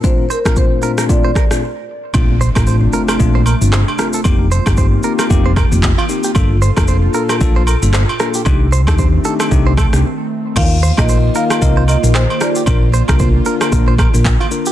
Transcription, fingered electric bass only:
X:1
M:4/4
L:1/16
Q:"Swing 16ths" 1/4=114
K:Bb
V:1 name="Fingered electric bass" clef=bass
z16 | B,,,3 A,,,3 z2 B,,,3 G,,,2 z3 | F,,,3 G,,,3 z2 F,,,3 F,,,2 z3 | G,,,3 F,,,3 z2 B,,,3 G,,,2 z3 |
C,,3 E,,3 z2 C,,3 C,, z4 | E,,3 B,,,3 z2 C,,3 B,,,2 z3 | B,,,3 C,,3 z2 B,,,3 B,,,2 z3 |]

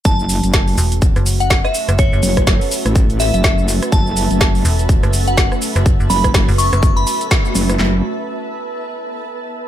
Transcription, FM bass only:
X:1
M:4/4
L:1/16
Q:"Swing 16ths" 1/4=124
K:F#m
V:1 name="FM bass" clef=bass
z6 E,,,3 F,,,4 z2 F,,,- | F,,, F,,, z12 z2 | z6 E,,,3 F,,,4 z2 F,,,- | F,,, F,,, z3 F,,,2 F,,,3 z6 |
z16 |]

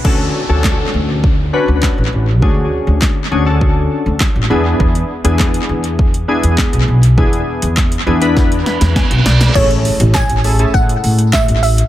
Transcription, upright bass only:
X:1
M:4/4
L:1/16
Q:1/4=101
K:Dlyd
V:1 name="Upright bass" clef=bass
D,,2 z D,,3 D,,4- D,, D,,2 A,,, A,,,2 | D,,2 z D,,3 D,,4- D,, D,,2 A,,, E,,2 | E,,2 z E,,3 E,,4- E,, E,,2 B,,, B,,,2 | E,,2 z E,,3 E,,4- E,, E,,2 B,,, B,,,2 |
A,,,3 A,,,2 A,,,3 A,,2 A,,3 A,,,3 |]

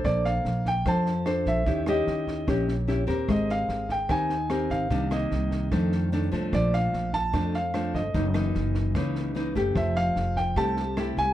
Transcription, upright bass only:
X:1
M:4/4
L:1/8
Q:1/4=148
K:Bb
V:1 name="Upright bass" clef=bass
B,,,2 B,,,2 F,,3 B,,, | E,,2 E,,2 B,,,3 E,, | _A,,,2 A,,,2 E,,3 A,,, | C,,2 C,,2 F,,3 C,, |
B,,,2 B,,,2 F,,3 G,,, | ^F,,,2 F,,,2 ^C,,3 F,,, | F,,,2 F,,,2 C,,3 C,, |]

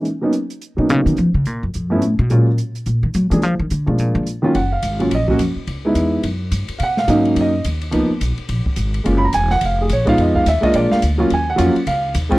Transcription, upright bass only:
X:1
M:4/4
L:1/8
Q:"Swing" 1/4=213
K:Ebm
V:1 name="Upright bass" clef=bass
z4 z =B,, D, ^D, | F, D, B,, G,, F,, =G,, =A,, C, | B,,2 z2 B,, E, G, _F, | F, E, =D, C, B,, D, z2 |
G,,,2 A,,,2 B,,,2 F,, z | D,,2 _F,,2 G,,2 =G,, z | =B,,2 A,,2 ^F,,2 ^D,,2 | D,, z C,, z B,,, z A,,,2 |
G,,,2 _F,,,2 =F,,,2 B,,,2 | F,,2 E,, z B,,, z =D,,2 | E,,2 F,, z D,,2 E,,2 |]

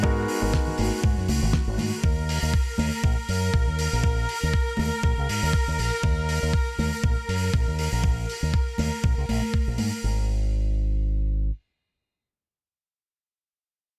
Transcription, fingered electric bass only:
X:1
M:4/4
L:1/16
Q:"Swing 16ths" 1/4=120
K:D#phr
V:1 name="Fingered electric bass" clef=bass
G,,2 z G,,, z2 G,,, z G,, F,, C,, G,,, z G,,, G,, z | D,,3 D,, z2 D,, z A,,, z F,,2 A,,, D,,2 A,,,- | A,,,2 z D,, z2 D,, z A,,, C,, G,, D,, z D,, A,,, z | D,,3 D,, z2 D,, z A,,, z F,,2 A,,, D,,2 A,,,- |
A,,,2 z D,, z2 D,, z A,,, C,, A,,, z2 A,,, G,, z | G,,,12 z4 | z16 |]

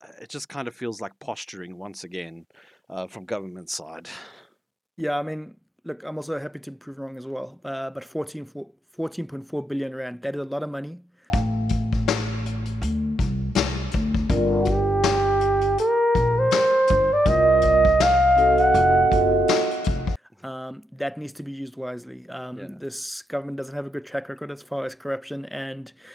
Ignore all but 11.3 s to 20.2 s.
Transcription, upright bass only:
X:1
M:4/4
L:1/16
Q:"Swing 16ths" 1/4=81
K:Cmix
V:1 name="Upright bass" clef=bass
A,,,8 D,,2 C,,2 C,,2 D,,2 | G,,,8 z2 B,,,2 z2 G,,, z | C,,8 F,,,2 _G,,,2 z2 F,,, z |]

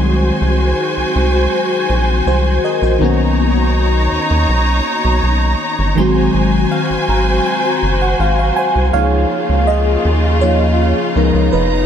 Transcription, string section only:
X:1
M:4/4
L:1/8
Q:1/4=81
K:Abmix
V:1 name="String section"
[Gca]8 | [Edb]8 | [Gca]8 | [K:Dbmix] [D,B,F]6 [CEb]2 |]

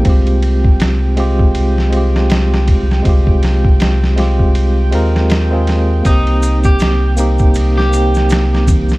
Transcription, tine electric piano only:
X:1
M:4/4
L:1/16
Q:"Swing 16ths" 1/4=80
K:Fdor
V:1 name="Tine electric piano"
[A,CFG]6 [A,CFG]4 [A,CFG]6 | [A,CFG]6 [A,CFG] z3 [A,CFB] z2 [A,CFA]3 | [B,CEG]6 [B,CEG]4 [B,CEG]6 |]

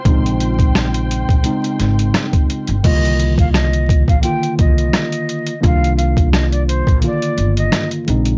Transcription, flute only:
X:1
M:4/4
L:1/16
Q:"Swing 16ths" 1/4=86
K:Cm
V:1 name="Flute"
z16 | e3 f e3 f g2 e6 | f2 f2 e d c2 d3 e2 z3 |]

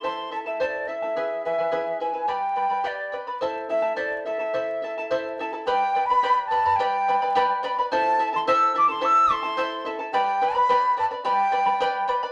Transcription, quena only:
X:1
M:2/4
L:1/16
Q:1/4=107
K:Gmix
V:1 name="Quena"
c'2 a e d2 e2- | e2 e4 ^g2 | g4 d2 z2 | z2 e2 d2 e2- |
e6 z2 | g3 b3 a2 | g6 z2 | a3 c' e'2 d' c' |
e'2 c'4 z2 | g3 b3 a2 | g6 z2 |]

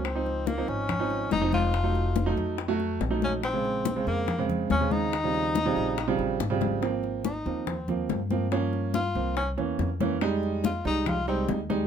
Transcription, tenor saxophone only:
X:1
M:4/4
L:1/8
Q:1/4=142
K:Ab
V:1 name="Tenor saxophone"
C2 B, D3 E F- | F3 z4 D | C3 B,2 z D E- | E6 z2 |
z2 E2 C z3 | z2 F2 D z3 | z2 F E F C z2 |]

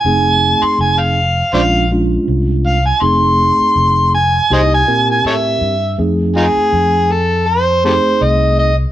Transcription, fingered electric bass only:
X:1
M:4/4
L:1/16
Q:"Swing 16ths" 1/4=81
K:Cdor
V:1 name="Fingered electric bass" clef=bass
F,,,3 z F,,,4 B,,,4 C,,4 | F,,,3 z F,,,4 C,,2 B,,2 A,,2 G,,2 | F,,3 z F,,8 C,,4 |]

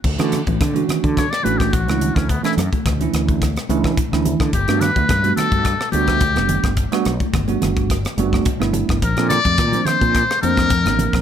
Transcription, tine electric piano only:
X:1
M:4/4
L:1/16
Q:1/4=107
K:D
V:1 name="Tine electric piano"
z [E,A,CDF] z [DF] z [E,A,CDF]3 z2 [E,A,CDF]2 z [E,A,CDE]3 | z [E,A,CDA] z [DA] z [E,A,CDE]3 z2 [E,A,CDE]2 z [E,A,CDE]3 | z [G,A,B,DF] z F z [G,A,B,DF]3 z2 [G,A,B,DF]2 z [G,A,B,DG]3 | z [G,A,B,DF] z [DE] z [G,A,B,DF]3 z2 [G,A,B,DF]2 z [G,A,B,DE]3 |
z [=F,_B,=CDA] z [D_B] z [F,B,CD=c]3 z2 [F,B,CDc]2 z [F,B,CDB]3 |]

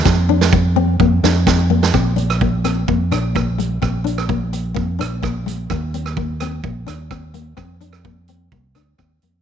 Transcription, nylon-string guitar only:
X:1
M:4/4
L:1/8
Q:1/4=128
K:Bb
V:1 name="Nylon-string guitar"
C D z C B, D C B, | C D B, C B, D B, A, | C D B, z B, D B, A, | B, C B, C B, D C B, |
C D B, C B, D C B, |]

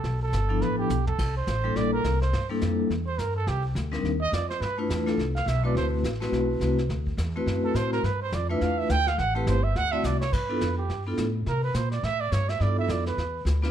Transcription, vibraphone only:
X:1
M:4/4
L:1/8
Q:"Swing" 1/4=210
K:Gmix
V:1 name="Vibraphone"
z3 [F,B,DEA]3 z2 | z3 [G,_B,DEA]3 z2 | z [G,_B,DEA]3 z4 | z3 [G,CD_E_B] z4 |
z [A,DEFB]2 [A,DEFA] z3 [A,CE^FB]- | [A,CE^FB]2 z [A,CEFB]3 [A,CEFB] z | z3 [A,CE^FB]3 [A,CEFc] z | z3 [A,DEFB]3 z2 |
z [A,CEGB] z3 [A,CE^Fd] z2 | z [B,DEFA] z3 [B,DEFA] z2 | z8 | [B,DEFA]3 z4 [B,DEFB] |]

